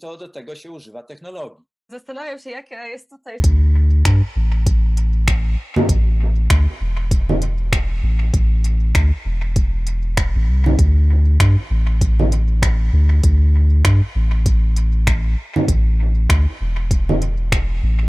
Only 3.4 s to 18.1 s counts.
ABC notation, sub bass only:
X:1
M:4/4
L:1/16
Q:"Swing 16ths" 1/4=98
K:Am
V:1 name="Sub bass" clef=bass
D,,4 G,, z A,,,8 z2 | A,,,4 D,, z E,,,8 A,,,2 | A,,,4 D,, z E,,,6- E,,, A,,, C,,2 | D,,4 G,, z A,,,8 D,,2 |
D,,4 G,, z A,,,8 z2 | A,,,4 D,, z E,,,8 A,,,2 |]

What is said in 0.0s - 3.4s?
to do tego się używa technologii. Zastanawiam się, jaka jest tutaj